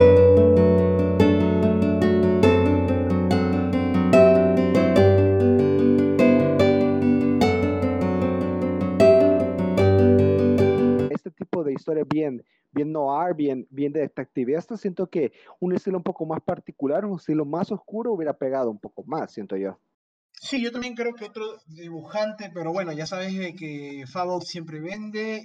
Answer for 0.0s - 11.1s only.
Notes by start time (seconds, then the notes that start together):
Already playing: F#2 D4 B4
0.16 D4
0.37 A3
0.57 F#3
0.78 A3
0.99 D4
1.20 A3 D4 A4
1.40 F#3
1.63 A3
1.82 D4
2.02 A3 F#4
2.23 F#3
2.43 F#2 C4 A4
2.65 D4
2.88 C4
3.10 F#3
3.31 C4 A4 F#5
3.53 D4
3.73 C4
3.94 F#3
4.13 C4 G4 E5
4.35 D4
4.57 C4
4.75 F#3 E4 C5
4.96 G2 G4 D5
5.18 D4
5.40 B3
5.59 D3
5.79 B3
5.98 D4
6.19 B3 E4 C5
6.40 D3
6.59 B3 G4 D5
6.81 D4
7.02 B3
7.21 D3
7.41 F#2 A4 F#5
7.62 D4
7.82 C4
8.01 F#3
8.21 C4
8.41 D4
8.62 C4
8.81 F#3
9.00 C4 G4 E5
9.20 D4
9.40 C4
9.58 F#3
9.77 G2 G4 D5
9.98 B3
10.19 D3
10.38 B3
10.58 D3 G4 D5
10.78 B3
10.99 D3